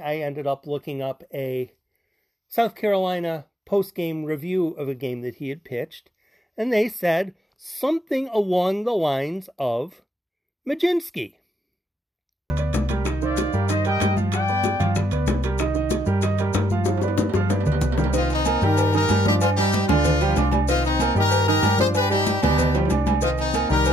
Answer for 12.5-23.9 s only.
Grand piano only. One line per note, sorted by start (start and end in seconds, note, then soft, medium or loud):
12.59 12.84 B3 medium
12.59 12.84 B4 medium
12.59 12.84 D5 medium
12.90 13.03 G3 medium
12.90 13.03 G4 medium
12.90 13.03 A#4 medium
13.05 13.18 D#3 medium
13.05 13.18 D#4 medium
13.05 13.18 D#5 medium
13.22 13.48 D#3 medium
13.22 13.48 D#4 medium
13.22 13.48 C5 medium
13.53 13.66 G3 medium
13.53 13.67 G4 medium
13.53 13.67 A#4 medium
13.69 13.82 D#3 medium
13.69 13.82 D#4 medium
13.69 13.83 D#5 medium
13.85 14.11 G3 medium
13.85 14.11 G4 medium
13.85 14.12 A#4 medium
14.16 14.42 F3 medium
14.16 14.43 F4 medium
14.16 14.43 F5 medium
14.49 14.75 B3 medium
14.49 14.75 B4 medium
14.49 14.75 D5 medium
14.79 14.93 F3 medium
14.79 14.93 F4 medium
14.79 14.93 F5 medium
14.96 15.09 B3 medium
14.96 15.09 B4 medium
14.96 15.09 D5 medium
15.12 15.38 B3 medium
15.12 15.38 B4 medium
15.12 15.39 D5 medium
15.44 15.57 G3 medium
15.44 15.57 G4 medium
15.44 15.57 A#4 medium
15.60 15.73 D#3 medium
15.60 15.73 D#4 medium
15.60 15.73 D#5 medium
15.75 16.01 D#3 medium
15.75 16.01 D#4 medium
15.75 16.02 D#5 medium
16.06 16.20 G3 medium
16.06 16.20 G4 medium
16.06 16.20 A#4 medium
16.23 16.36 D#3 medium
16.23 16.36 D#4 medium
16.23 16.36 D#5 medium
16.39 16.65 G3 medium
16.39 16.66 G4 medium
16.39 16.66 A#4 medium
16.72 16.98 F3 medium
16.72 16.97 F4 medium
16.72 16.98 F5 medium
17.03 17.29 B3 medium
17.03 17.29 B4 medium
17.03 17.29 D5 medium
17.34 17.47 F3 medium
17.34 17.48 F4 medium
17.34 17.48 F5 medium
17.51 17.64 B3 medium
17.51 17.64 B4 medium
17.51 17.64 D5 medium
17.66 17.92 B3 medium
17.66 17.93 B4 medium
17.66 17.93 D5 medium
17.97 18.11 G3 medium
17.97 18.11 G4 medium
17.97 18.11 A#4 medium
18.13 18.40 D#3 medium
18.13 18.40 D#4 medium
18.13 18.40 D#5 medium
18.46 18.59 A#3 medium
18.46 18.60 A#4 medium
18.46 18.59 A#5 medium
18.63 18.89 G3 medium
18.63 18.88 G4 medium
18.63 18.89 G5 medium
18.95 19.07 D#3 loud
18.95 19.07 D#4 medium
18.95 19.07 D#5 medium
19.11 19.23 G3 medium
19.11 19.24 G4 medium
19.11 19.24 G5 medium
19.27 19.52 D4 medium
19.27 19.52 D5 medium
19.27 19.53 D6 medium
19.59 19.84 G3 medium
19.59 19.84 G4 medium
19.59 19.84 G5 medium
19.90 20.15 D3 medium
19.90 20.15 D4 loud
19.90 20.16 D5 medium
20.21 20.34 G3 medium
20.21 20.34 G4 medium
20.21 20.34 G5 medium
20.37 20.63 D4 medium
20.37 20.63 D5 medium
20.37 20.63 D6 medium
20.69 20.95 D#3 medium
20.69 20.95 D#4 medium
20.69 20.95 D#5 medium
21.01 21.14 A#3 medium
21.01 21.14 A#4 medium
21.01 21.14 A#5 medium
21.16 21.42 G3 medium
21.16 21.42 G4 medium
21.16 21.42 G5 medium
21.48 21.61 D#3 medium
21.48 21.61 D#4 medium
21.48 21.61 D#5 loud
21.64 21.77 G3 medium
21.64 21.77 G4 medium
21.64 21.77 G5 medium
21.79 22.05 D4 medium
21.79 22.05 D5 medium
21.79 22.06 D6 medium
22.12 22.38 G3 medium
22.12 22.37 G4 medium
22.12 22.37 G5 medium
22.43 22.69 B2 loud
22.43 22.69 B3 medium
22.43 22.69 D5 loud
22.75 22.88 G3 medium
22.75 22.88 G4 medium
22.75 22.88 G5 medium
22.90 23.16 D4 medium
22.90 23.17 D5 medium
22.90 23.17 D6 medium
23.22 23.48 D#3 medium
23.22 23.48 D#4 medium
23.22 23.48 D#5 medium
23.55 23.67 A#3 medium
23.55 23.68 A#4 medium
23.55 23.68 A#5 medium
23.71 23.92 G3 medium
23.71 23.92 G4 medium
23.71 23.92 G5 medium